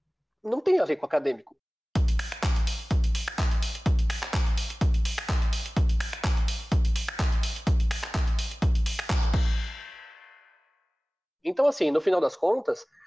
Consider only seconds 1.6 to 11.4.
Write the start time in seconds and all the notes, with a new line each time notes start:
1.95 kick, closed hi-hat
2.08 closed hi-hat
2.19 finger snap, open hi-hat
2.32 finger snap, closed hi-hat
2.43 kick, clap, closed hi-hat
2.56 closed hi-hat
2.67 open hi-hat
2.91 kick, closed hi-hat
3.04 closed hi-hat
3.15 open hi-hat
3.28 finger snap
3.38 kick, clap, closed hi-hat
3.51 closed hi-hat
3.62 open hi-hat
3.75 closed hi-hat
3.86 kick, closed hi-hat
3.99 closed hi-hat
4.10 finger snap, open hi-hat
4.23 finger snap, clap, closed hi-hat
4.34 kick, clap, closed hi-hat
4.47 closed hi-hat
4.57 open hi-hat
4.70 closed hi-hat
4.81 kick, closed hi-hat
4.94 closed hi-hat
5.05 open hi-hat
5.18 finger snap
5.29 kick, clap, closed hi-hat
5.42 closed hi-hat
5.53 open hi-hat
5.66 closed hi-hat
5.77 kick, closed hi-hat
5.89 closed hi-hat
6.00 finger snap, open hi-hat
6.13 finger snap, closed hi-hat
6.24 kick, clap, closed hi-hat
6.37 closed hi-hat
6.48 open hi-hat
6.72 kick, closed hi-hat
6.85 closed hi-hat
6.96 open hi-hat
7.08 finger snap
7.19 kick, clap, closed hi-hat
7.32 closed hi-hat
7.43 open hi-hat
7.56 closed hi-hat
7.67 kick, closed hi-hat
7.80 closed hi-hat
7.91 finger snap, open hi-hat
8.03 finger snap, clap, closed hi-hat
8.14 kick, clap, closed hi-hat
8.28 closed hi-hat
8.39 open hi-hat
8.51 closed hi-hat
8.62 kick, closed hi-hat
8.75 closed hi-hat
8.86 open hi-hat
8.99 finger snap
9.10 kick, clap, closed hi-hat
9.23 closed hi-hat
9.34 kick, crash